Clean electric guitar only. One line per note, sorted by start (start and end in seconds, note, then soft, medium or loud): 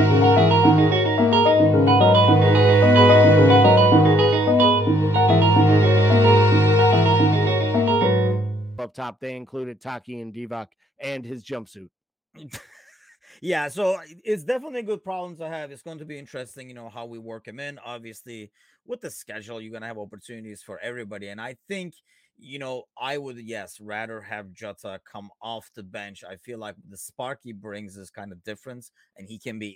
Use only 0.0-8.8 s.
0.24 0.37 A#4 medium
0.38 0.50 G#4 medium
0.51 0.69 A#4 medium
0.78 0.91 D#4 medium
0.92 1.05 F#4 loud
1.05 1.23 D#4 medium
1.33 1.51 A#4 medium
1.46 1.64 D#4 medium
1.88 2.00 B4 medium
2.01 2.14 A#4 medium
2.15 2.32 B4 medium
2.42 2.60 D#4 medium
2.55 2.73 G#4 medium
2.69 2.87 D#4 medium
2.96 3.14 B4 medium
3.10 3.28 D#4 medium
3.50 3.64 B4 medium
3.64 3.77 A#4 medium
3.77 3.96 B4 medium
4.05 4.23 D#4 medium
4.19 4.37 G#4 medium
4.33 4.51 D#4 medium
4.60 4.78 B4 medium
5.14 5.28 A#4 medium
5.29 5.41 G#4 medium
5.42 5.60 A#4 medium
5.69 5.83 D#4 medium
5.83 5.97 F#4 medium
5.97 6.14 D#4 medium
6.24 6.42 A#4 medium
6.79 6.92 A#4 soft
6.92 7.05 G#4 soft
7.06 7.23 A#4 medium
7.33 7.47 D#4 soft
7.47 7.60 F#4 medium
7.61 7.78 D#4 soft
7.87 8.05 A#4 medium
8.01 8.26 F#4 medium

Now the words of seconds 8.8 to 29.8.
up top, they included Taki and Divock and his jumpsuit. yeah, so it's definitely a good problem to have. It's going to be interesting, you know, how we work him in. Obviously, with the schedule, you're going to have opportunities for everybody. And I think, you know, I would, yes, rather have Jota come off the bench. I feel like the spark he brings is kind of different, and he can be